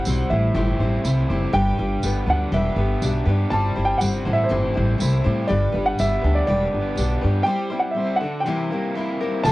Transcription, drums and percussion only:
0.05 tambourine
1.05 tambourine
2.03 tambourine
3.02 tambourine
4.01 tambourine
5.00 tambourine
5.99 tambourine
6.98 tambourine
9.45 tambourine

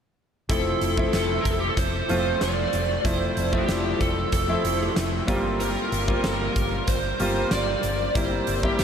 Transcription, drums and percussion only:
0.50 kick, closed hi-hat
0.81 closed hi-hat
0.97 kick
1.13 snare, closed hi-hat
1.45 kick, closed hi-hat
1.77 kick, closed hi-hat
2.09 closed hi-hat
2.41 snare, closed hi-hat
2.73 closed hi-hat
3.05 kick, closed hi-hat
3.37 closed hi-hat
3.53 kick
3.68 snare, closed hi-hat
4.01 kick, closed hi-hat
4.32 kick, closed hi-hat
4.65 closed hi-hat
4.96 snare, closed hi-hat
5.28 kick, closed hi-hat
5.60 closed hi-hat
5.92 closed hi-hat
6.08 kick
6.24 snare, closed hi-hat
6.56 kick, closed hi-hat
6.87 kick, closed hi-hat
7.20 closed hi-hat
7.51 snare, closed hi-hat
7.83 closed hi-hat
8.15 kick, closed hi-hat
8.47 closed hi-hat
8.63 kick
8.79 snare, closed hi-hat

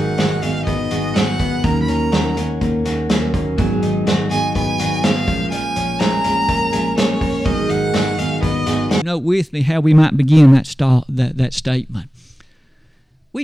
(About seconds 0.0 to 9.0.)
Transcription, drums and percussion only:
0.18 snare, closed hi-hat
0.43 closed hi-hat
0.67 kick, closed hi-hat
0.91 closed hi-hat
1.16 snare, closed hi-hat
1.40 kick, closed hi-hat
1.64 kick, closed hi-hat
1.88 closed hi-hat
2.12 snare, closed hi-hat
2.37 closed hi-hat
2.61 kick, closed hi-hat
2.85 snare, closed hi-hat
3.10 snare, closed hi-hat
3.34 kick, closed hi-hat
3.58 kick, closed hi-hat
3.83 closed hi-hat
4.07 snare, closed hi-hat
4.31 closed hi-hat
4.55 kick, closed hi-hat
4.79 closed hi-hat
5.04 snare, closed hi-hat
5.28 kick, closed hi-hat
5.52 closed hi-hat
5.76 closed hi-hat
6.00 snare, closed hi-hat
6.24 closed hi-hat
6.49 kick, closed hi-hat
6.73 closed hi-hat
6.98 snare, closed hi-hat
7.21 kick, open hi-hat
7.46 kick, closed hi-hat
7.70 closed hi-hat
7.94 snare, closed hi-hat
8.19 closed hi-hat
8.43 kick, closed hi-hat
8.67 snare, closed hi-hat
8.91 snare, closed hi-hat

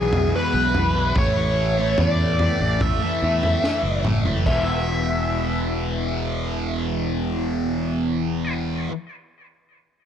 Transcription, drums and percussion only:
0.13 floor tom
0.75 floor tom
1.16 kick, floor tom
1.98 floor tom
2.39 floor tom
2.81 kick, floor tom
3.43 floor tom
3.64 snare
4.05 mid tom
4.25 floor tom
4.46 kick, china

